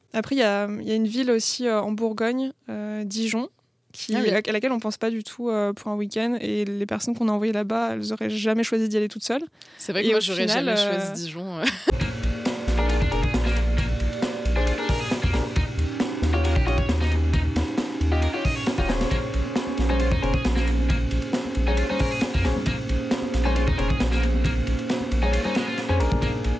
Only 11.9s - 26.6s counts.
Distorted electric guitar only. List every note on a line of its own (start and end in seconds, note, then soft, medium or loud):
12.00 12.05 A#3 medium
12.79 12.85 D4 medium
12.89 12.94 F4 medium
13.01 13.11 D4 medium
13.12 13.22 A#4 loud
13.23 13.30 G#4 loud
13.45 13.55 A#3 medium
13.78 13.82 A#3 medium
14.56 14.63 D4 medium
14.67 14.71 F4 medium
14.78 14.89 D4 medium
14.89 14.99 A#4 loud
15.01 15.08 G#4 loud
15.23 15.33 A#3 medium
15.56 15.60 D#4 medium
16.34 16.41 G4 medium
16.44 16.49 A#4 medium
16.56 16.66 G4 medium
16.67 16.77 D#5 loud
16.78 16.85 C#5 loud
17.01 17.11 D#4 medium
17.34 17.38 D#4 medium
18.12 18.19 G4 medium
18.23 18.27 A#4 medium
18.34 18.44 G4 medium
18.45 18.55 D#5 loud
18.56 18.63 C#5 loud
18.79 18.89 D#4 medium
19.11 19.16 A#3 medium
19.90 19.97 D#4 medium
20.00 20.05 F4 medium
20.12 20.22 D#4 medium
20.23 20.33 A#4 loud
20.34 20.41 G#4 loud
20.56 20.66 A#3 medium
20.89 20.94 A#3 medium
21.67 21.74 D#4 medium
21.78 21.83 F4 medium
21.90 22.00 D#4 medium
22.00 22.11 A#4 loud
22.12 22.19 G#4 medium
22.34 22.44 A#3 medium
22.67 22.72 A#3 medium
23.45 23.52 D#4 medium
23.56 23.60 F4 medium
23.67 23.78 D#4 medium
23.78 23.88 A#4 loud
23.89 23.96 G#4 loud
24.12 24.22 A#3 medium
24.45 24.49 A#3 medium
25.23 25.30 D#4 medium
25.33 25.38 F4 medium
25.45 25.55 D#4 medium
25.56 25.66 G#3 medium
25.67 25.77 F4 medium
25.89 25.94 C#4 medium
26.22 26.27 A#3 medium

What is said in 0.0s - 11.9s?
Après, il y a, y a une ville aussi en Bourgogne, Dijon, qui, Ah oui. à laquelle on pense pas du tout euh, pour un week-end. Et les personnes qu'on a envoyées là-bas, elles auraient jamais choisi d'y aller toutes seules. C'est vrai que Et moi, au j'aurais jamais euh, choisi Dijon